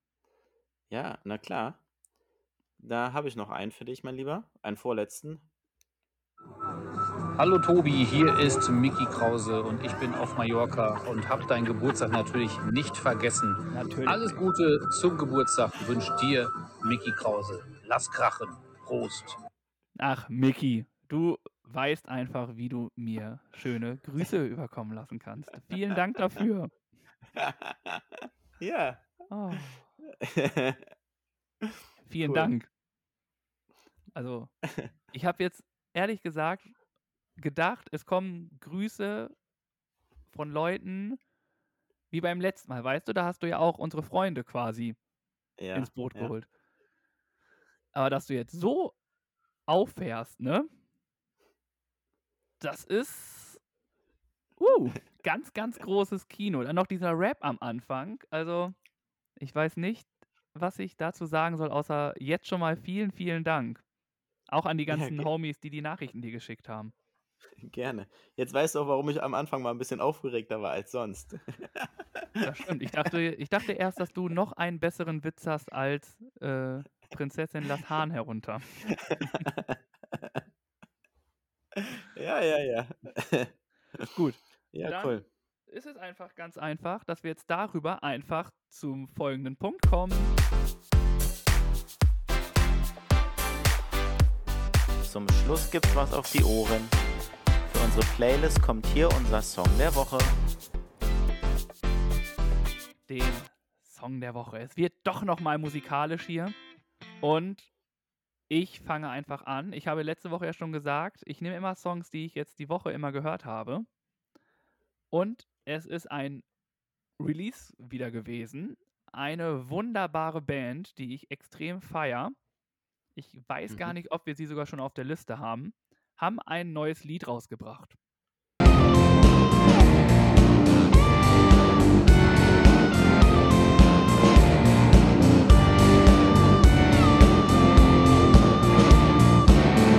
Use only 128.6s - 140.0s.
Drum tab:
HH |x-x-x-x-x-x-x-x-|x-x-x-x-x-x-x-x-|x-x-x-x-x-x-x-x-|x-x-x-x-x-x-x-x-|
SD |----o--o----o-o-|----o-------o---|----o--o----o-o-|----o-------o---|
BD |o---o---o---o---|o---o---o---o---|o---o---o---o---|o---o---o---o---|

HH |x-x-x-x-x-x-x-x-|
SD |----o--o----o-o-|
BD |o---o---o---o---|